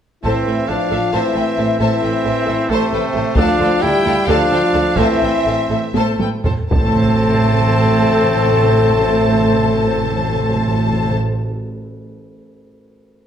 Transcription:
0.22 A1 A2 E3 A3 C4 E4 A4 C5 E5 A5, taiko
0.45 A1 A2 A3 A4 B4 G5
0.67 A1 A2 F3 A3 D4 F4 A4 C5 F5 A5
0.90 A1 A2 A3 A4 E5
1.11 A1 A2 E3 A3 C4 E4 A4 C5 E5 A5
1.34 A1 A2 A3 A4 B4 G5
1.58 A1 A2 A3 A4 C5 A5
1.79 A1 A2 E3 A3 C4 E4 A4 C5 E5 A5
2.02 A1 A2 A3 A4 B4 G5
2.24 A1 A2 A3 A4 C5 A5
2.45 A1 A2 A3 A4 E5
2.68 A1 A2 C3 A3 C4 A4 C5 A5
2.90 A1 A2 A3 A4 B4 G5
3.13 A1 A2 A3 A4 C5 A5
3.36 D2 D3 F3 A3 D4 F4 A4 D5 F5, taiko
3.40 A5
3.58 D2 D3 A3 A4 C5 G5
3.81 D2 D3 G3 A3 E4 G4 A4 D5 G5 A5
4.04 D2 D3 A3 A4 F5
4.26 D2 D3 F3 A3 D4 F4 A4 D5 F5 A5
4.51 D2 D3 A3 A4 C5 G5
4.73 D2 D3 A3 A4 D5 A5
4.96 A1 A2 E3 A3 C4 E4 A4 C5 E5 A5, taiko
5.21 A1 A2 A3 A4 B4 G5
5.46 A1 A2 A3 A4 C5 A5
5.69 A1 A2 A3 A4 E5
5.94 A1 A2 A3 A4 C5 A5, taiko high
6.19 A1 A2 A3 A4 B4 G5, taiko high
6.43 A1 A2 A3 A4 C5 A5, taiko low
6.69 A1 A2 A3 C4 A4 C5 A5, taiko
6.77 A2
6.83 A2
6.89 A2
6.95 A2
7.02 A2
7.08 A2
7.15 A2
7.21 A2
7.28 A2
7.34 A2
7.41 A2
7.48 A2
7.53 A2
7.60 A2
7.66 A2
7.73 A2
7.79 A2
7.85 A2
7.91 A2
7.98 A2
8.04 A2
8.11 A2
8.17 A2
8.23 A2
8.30 A2
8.36 A2
8.43 A2
8.49 A2
8.55 A2
8.62 A2
8.69 A2
8.75 A2
8.88 A2
8.94 A2
9.01 A2
9.07 A2
9.14 A2
9.21 A2
9.27 A2
9.34 A2
9.40 A2
9.46 A2
9.53 A2
9.59 A2
9.66 A2
9.72 A2
9.78 A2
9.85 A2
9.91 A2
9.97 A2
10.04 A2
10.11 A2
10.17 A2
10.23 A2
10.30 A2
10.36 A2
10.42 A2
10.48 A2
10.54 A2
10.61 A2
10.67 A2
10.73 A2
10.80 A2
10.86 A2
10.92 A2
10.99 A2
11.05 A2
11.11 A2

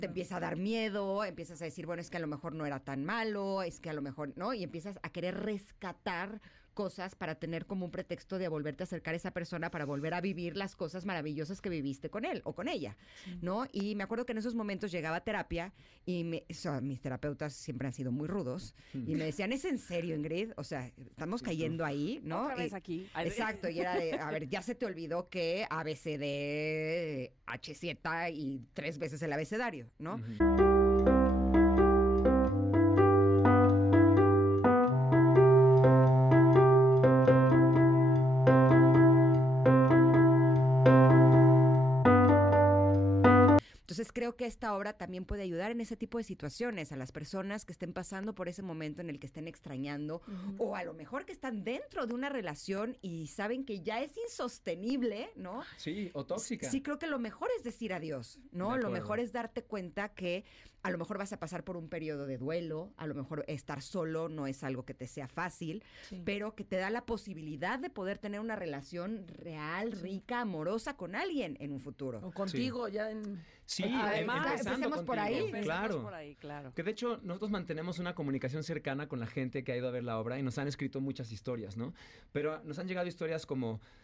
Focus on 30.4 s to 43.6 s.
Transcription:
Already playing: C2 E4
30.58 G4
31.06 C4
31.54 E4
31.78 G4
32.25 C4
32.50 G2
32.73 E4
32.97 G4
33.45 B3
33.93 E4
34.17 G4
34.64 B3
34.89 C3
35.12 E4
35.36 G4
35.84 C4
36.31 E4
36.55 G4
37.03 C4
37.27 C3 C4
37.51 E4
37.76 E4
38.47 C4
38.71 E4
38.95 E4
39.66 C3 C4
39.90 E4
40.14 E4
40.86 C4
41.10 E4
41.33 E4
42.05 G2 B3
42.29 D4
42.52 D4
43.24 B3
43.48 D4

